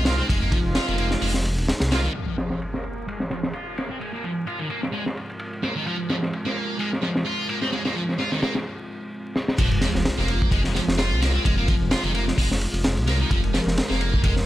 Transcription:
Already playing: detuned saw bass C2, analog synth pad G#3 C4 D#4
0.05 brass ensemble G#3 C4 F4, distorted electric guitar A#3, snare, ride
0.18 distorted electric guitar C4
0.28 detuned saw bass F1, distorted electric guitar G#3, kick, ride
0.41 distorted electric guitar A#3
0.52 distorted electric guitar F3, brass ensemble G#3 C4 F4, kick, ride
0.65 detuned saw bass F1
0.75 distorted electric guitar F4, snare, ride
0.88 detuned saw bass F1, distorted electric guitar D#3, ride
0.98 distorted electric guitar A#3, ride
1.11 snare
1.21 detuned saw bass F1, distorted electric guitar G#3, open hi-hat
1.34 snare
1.45 ride
1.58 detuned saw bass D#1, ride
1.68 snare, ride
1.80 detuned saw bass C2, snare, ride
1.91 brass ensemble G#3 C4 F4, distorted electric guitar A#3, snare, ride
2.04 distorted electric guitar D#3
2.14 distorted electric guitar F3, analog synth pad G#3 C4 F4, ride, impact
2.27 ride
2.38 distorted electric guitar F3, snare, ride
2.50 snare
2.62 ride
2.74 distorted electric guitar A#3, snare
2.83 ride
3.08 distorted electric guitar G#3, ride
3.20 snare
3.30 distorted electric guitar F3, snare, ride
3.43 snare
3.53 distorted electric guitar F4, ride
3.77 distorted electric guitar A#3, snare, ride
3.90 distorted electric guitar C4
4.00 distorted electric guitar G#3, ride
4.13 distorted electric guitar A#3
4.24 distorted electric guitar F3, ride
4.47 distorted electric guitar F4, ride
4.59 distorted electric guitar D#3, ride
4.70 distorted electric guitar A#3, ride
4.83 snare
4.93 distorted electric guitar G#3, open hi-hat
5.06 snare
5.17 ride
5.29 ride
5.39 ride
5.53 ride
5.63 distorted electric guitar A#3, snare, ride
5.76 distorted electric guitar D#3
5.86 distorted electric guitar F3, ride
6.00 ride
6.10 distorted electric guitar F3, snare, ride
6.23 snare
6.33 ride
6.45 distorted electric guitar A#3, snare
6.56 ride
6.79 distorted electric guitar G#3, ride
6.93 snare
7.02 distorted electric guitar F3, snare, ride
7.15 snare
7.26 distorted electric guitar F4, ride
7.49 distorted electric guitar A#3, ride
7.62 distorted electric guitar C4, snare
7.72 distorted electric guitar G#3, snare, ride
7.85 distorted electric guitar A#3, snare
7.95 distorted electric guitar F3, ride
8.09 snare
8.19 distorted electric guitar F4, snare, ride
8.31 distorted electric guitar D#3, snare
8.42 distorted electric guitar A#3, snare, ride
8.55 snare, ride
9.36 snare
9.48 snare
9.58 detuned saw bass F1, distorted electric guitar F3, analog synth pad G#3 C4 F4, kick, crash, ride, sub drop
9.72 ride
9.81 distorted electric guitar F3, snare, ride
9.95 detuned saw bass F1, snare
10.05 snare, ride
10.18 detuned saw bass F1, distorted electric guitar A#3, snare
10.28 ride
10.42 kick
10.51 detuned saw bass F1, distorted electric guitar G#3, kick, ride
10.64 snare
10.75 distorted electric guitar F3, snare, ride
10.88 detuned saw bass F1, snare
10.98 distorted electric guitar F4, snare, ride
11.11 detuned saw bass C2
11.21 distorted electric guitar A#3, snare, ride
11.34 distorted electric guitar C4
11.45 detuned saw bass F1, distorted electric guitar G#3, kick, ride
11.57 distorted electric guitar A#3
11.68 distorted electric guitar F3, kick, ride
11.81 detuned saw bass F1
11.91 distorted electric guitar F4, snare, ride
12.04 detuned saw bass F1, distorted electric guitar D#3, ride
12.14 distorted electric guitar A#3, ride
12.28 snare
12.38 detuned saw bass F1, distorted electric guitar G#3, kick, open hi-hat
12.51 snare
12.61 ride
12.74 detuned saw bass F1, ride
12.84 snare, ride
12.97 detuned saw bass C2, ride
13.07 distorted electric guitar A#3, snare, ride
13.20 distorted electric guitar D#3
13.30 detuned saw bass F1, distorted electric guitar F3, analog synth pad A#4, kick, ride
13.44 ride
13.54 distorted electric guitar F3, snare, ride
13.66 detuned saw bass F1, snare
13.77 snare, ride
13.90 detuned saw bass F1, distorted electric guitar A#3, snare
14.01 ride
14.14 kick
14.23 detuned saw bass F1, distorted electric guitar G#3, kick, ride
14.36 snare

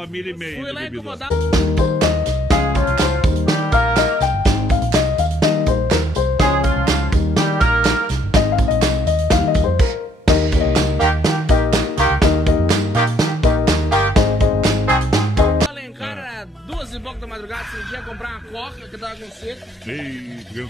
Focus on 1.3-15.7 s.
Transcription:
Already playing: upright piano G#3 C4 D#4
1.30 fingered electric bass D#2, upright piano A#4
1.40 closed hi-hat
1.53 fingered electric bass D#2, upright piano G3 A#3 D#4, kick, snare, closed hi-hat
1.77 fingered electric bass D#3, upright piano C5, kick, closed hi-hat, tambourine
2.01 fingered electric bass D#2, upright piano D#5, snare, clap, closed hi-hat, tambourine
2.26 fingered electric bass C2, snare, closed hi-hat, tambourine
2.50 fingered electric bass C#2, upright piano F3 G#3 C#4 F5, horn section G#3 G#4, kick, snare, closed hi-hat, tambourine
2.74 horn section F3 F4, upright piano C#5, kick, closed hi-hat, tambourine
2.87 fingered electric bass C2, closed hi-hat
2.99 fingered electric bass C#2, upright piano C5, snare, clap, closed hi-hat, tambourine
3.24 fingered electric bass D#2, upright piano G3 A#3 D#4, kick, closed hi-hat, tambourine
3.36 closed hi-hat
3.47 fingered electric bass D#3, horn section G3 G4, snare, closed hi-hat, tambourine
3.72 fingered electric bass A#1, horn section A#3 A#4, upright piano F5, kick, closed hi-hat, tambourine
3.96 upright piano D#5, snare, clap, closed hi-hat, tambourine
4.20 fingered electric bass C2, upright piano G5, snare, closed hi-hat, tambourine
4.33 fingered electric bass G1
4.45 fingered electric bass G#1, upright piano G#3 C4 D#4, kick, snare, closed hi-hat, tambourine
4.69 upright piano F5, kick, closed hi-hat, tambourine
4.82 fingered electric bass A#1, closed hi-hat
4.93 fingered electric bass C2, upright piano D#5, snare, clap, closed hi-hat, tambourine
5.18 fingered electric bass D#2, upright piano F5, closed hi-hat, tambourine
5.31 closed hi-hat
5.42 fingered electric bass D#3, upright piano G3 A#3 D#4 D#5, snare, closed hi-hat
5.66 fingered electric bass A#1, upright piano C5, kick, closed hi-hat, tambourine
5.91 fingered electric bass D#2, upright piano A#4, snare, clap, closed hi-hat, tambourine
6.15 fingered electric bass C2, upright piano C5, closed hi-hat, tambourine
6.39 fingered electric bass C#2, upright piano F3 G#3 C#4 C#5, horn section G#3 G#4, kick, snare, closed hi-hat, tambourine
6.63 horn section F3 F4, kick, closed hi-hat, tambourine
6.76 fingered electric bass C2
6.88 fingered electric bass C#2, snare, clap, closed hi-hat, tambourine
7.12 fingered electric bass D#2, upright piano G3 A#3 D#4, kick, closed hi-hat, tambourine
7.36 fingered electric bass D#3, horn section G3 G4, snare, closed hi-hat
7.60 fingered electric bass A#1, horn section A#3 A#4, kick, closed hi-hat, tambourine
7.85 snare, clap, closed hi-hat, tambourine
8.09 fingered electric bass C2, snare, closed hi-hat, tambourine
8.22 fingered electric bass G1
8.34 fingered electric bass G#1, upright piano G#3 C4 D#4 D#5, kick, snare, closed hi-hat, tambourine
8.52 upright piano F5
8.58 kick, closed hi-hat, tambourine
8.68 fingered electric bass A#1, upright piano D#5, closed hi-hat
8.82 fingered electric bass C2, snare, clap, closed hi-hat, tambourine
9.06 fingered electric bass D#2, upright piano D#5, closed hi-hat, tambourine
9.18 closed hi-hat
9.30 fingered electric bass D#2, upright piano G3 A#3 D#4 F5, kick, snare, closed hi-hat, tambourine
9.44 fingered electric bass D#3, upright piano D#5
9.54 fingered electric bass D#2, kick, closed hi-hat, tambourine
9.64 fingered electric bass F2, upright piano C5
9.79 upright piano A#4, kick, crash
10.28 fingered electric bass D#2, upright piano D#3 A#3 D#4 G4 A#4 D#5, kick, snare, crash, tambourine
10.52 upright piano A#3 D#4 G4 A#4 C#5, kick, closed hi-hat, tambourine
10.60 upright piano D#5
10.65 fingered electric bass C2
10.76 fingered electric bass C#2, snare, clap, closed hi-hat, tambourine
11.00 fingered electric bass D#2, horn section D#3 A#3 G4, closed hi-hat, tambourine
11.24 horn section D#3 A#3 G4, fingered electric bass D#3, snare, closed hi-hat
11.48 fingered electric bass A#1, horn section D#3 A#3 G4, upright piano A#3 D#4 G4 A#4 D#5, kick, closed hi-hat, tambourine
11.73 snare, clap, closed hi-hat, tambourine
11.97 fingered electric bass C#2, horn section D#3 A#3 G4, snare, closed hi-hat, tambourine
12.10 fingered electric bass C#2
12.22 fingered electric bass D#2, upright piano D#3 A#3 D#4 G4 A#4 D#5, kick, snare, closed hi-hat, tambourine
12.46 upright piano A#3 D#4 G4 A#4 D#5, kick, closed hi-hat
12.59 fingered electric bass F2
12.70 fingered electric bass G2, snare, clap, closed hi-hat, tambourine
12.94 fingered electric bass A#2, horn section D#3 A#3 G4, closed hi-hat, tambourine
13.07 closed hi-hat
13.19 horn section D#3 A#3 G4, fingered electric bass D#3, snare, closed hi-hat, tambourine
13.43 fingered electric bass A#1, horn section D#3 A#3 G4, upright piano A#3 D#4 G4 A#4 D#5, kick, closed hi-hat, tambourine
13.67 fingered electric bass D#2, snare, clap, closed hi-hat, tambourine
13.91 fingered electric bass G1, horn section D#3 A#3 G4, closed hi-hat, tambourine
14.15 fingered electric bass G#1, upright piano G#2 C4 D#4 G#4 C5 D#5, kick, snare, closed hi-hat, tambourine
14.40 upright piano C4 D#4 G#4 C5 D#5, kick, closed hi-hat
14.53 fingered electric bass G1
14.64 fingered electric bass G#1, snare, clap, closed hi-hat, tambourine
14.88 fingered electric bass C2, horn section D#3 C4 G#4, closed hi-hat, tambourine
15.01 closed hi-hat
15.12 fingered electric bass G#2, horn section D#3 C4 G#4, snare, closed hi-hat, tambourine
15.36 fingered electric bass D#2, horn section D#3 C4 G#4, upright piano C4 D#4 G#4 B4 D#5, kick, closed hi-hat, tambourine
15.44 upright piano C5
15.61 snare, clap, closed hi-hat, tambourine

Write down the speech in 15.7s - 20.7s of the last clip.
o Alencar, Ah. era duas e pouco da madrugada, esse dia comprar uma coca que tava com sede. Ei, porque não